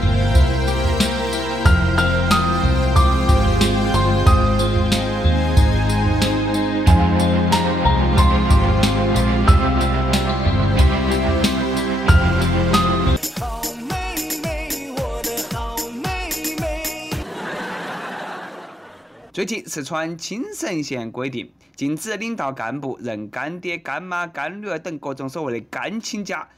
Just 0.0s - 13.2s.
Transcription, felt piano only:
1.66 1.96 F6 loud
1.98 2.31 F6 loud
2.31 2.98 D#6 loud
2.96 3.97 D6 loud
3.94 4.28 C6 medium
4.26 5.53 D#6 medium
6.87 7.54 G#5 medium
7.52 7.84 A#5 medium
7.85 8.19 A#5 medium
8.17 9.52 C6 loud
9.48 10.09 E6 loud
12.08 12.76 F6 loud
12.73 13.16 D#6 loud

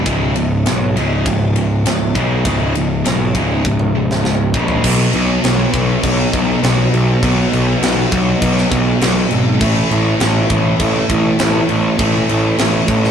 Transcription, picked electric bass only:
0.06 0.35 C#1 loud
0.35 0.64 C#1 medium
0.66 0.94 B1 medium
0.96 1.25 C#1 medium
1.26 1.83 C#1 loud
1.85 2.14 C#1 medium
2.15 2.44 B1 medium
2.45 2.74 C#1 loud
2.75 3.04 C#1 medium
3.05 3.34 B1 medium
3.35 3.63 C#1 medium
3.64 4.21 C#1 medium
4.25 4.53 C#1 medium
4.54 4.83 A#1 medium
4.84 5.05 B1 loud
5.15 5.35 B1 medium
5.44 5.65 B1 loud
5.74 5.95 B1 loud
6.03 6.24 B1 loud
6.33 6.54 B1 medium
6.63 6.84 B1 loud
6.93 7.14 B1 medium
7.23 7.44 B1 loud
7.53 7.74 B1 loud
7.82 8.03 B1 medium
8.12 8.33 B1 medium
8.42 8.63 B1 loud
8.71 8.92 B1 medium
9.02 9.23 B1 loud
9.32 9.61 G#1 medium
9.61 9.82 A1 loud
9.91 10.12 A1 loud
10.21 10.42 A1 loud
10.50 10.71 A1 medium
10.80 11.01 A1 loud
11.10 11.31 A1 loud
11.40 11.61 A1 loud
11.69 11.90 A1 medium
11.99 12.20 A1 loud
12.29 12.50 A1 loud
12.59 12.80 A1 medium
12.88 13.09 A1 medium

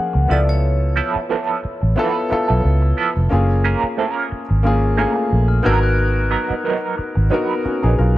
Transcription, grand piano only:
0.00 0.30 F3 medium
0.00 0.31 A#3 medium
0.00 0.32 C#4 medium
0.00 0.30 F4 medium
0.00 0.31 G#4 medium
0.00 0.32 A#4 medium
0.28 1.38 B3 medium
0.28 1.39 E4 medium
0.28 1.40 F4 medium
0.28 1.40 A4 medium
1.96 2.24 B3 medium
1.96 2.25 E4 medium
1.96 2.25 F4 medium
1.96 2.26 A4 medium
2.29 3.13 B3 medium
2.29 3.13 E4 medium
2.29 3.14 F4 medium
2.29 3.14 A4 medium
3.29 4.40 A#3 medium
3.29 4.40 C#4 medium
3.29 4.41 F4 medium
3.29 4.41 G#4 medium
4.63 4.91 A#3 medium
4.63 4.92 C#4 medium
4.63 4.92 F4 medium
4.63 4.93 G#4 medium
4.96 5.04 A3 medium
4.96 5.64 C#4 medium
4.96 5.65 F4 medium
4.96 5.66 G#4 medium
5.03 5.67 A#3 medium
5.63 6.73 B3 medium
5.63 6.74 D#4 medium
5.63 6.74 F#4 medium
5.63 6.75 A#4 loud
7.30 7.59 B3 medium
7.30 7.59 D#4 medium
7.30 7.60 F#4 medium
7.30 7.61 A#4 medium
7.65 7.83 C#4 medium
7.65 7.82 F#4 medium
7.83 7.98 D#4 medium
7.83 7.98 G#4 medium
7.98 8.16 F4 medium
7.98 8.16 A#4 medium

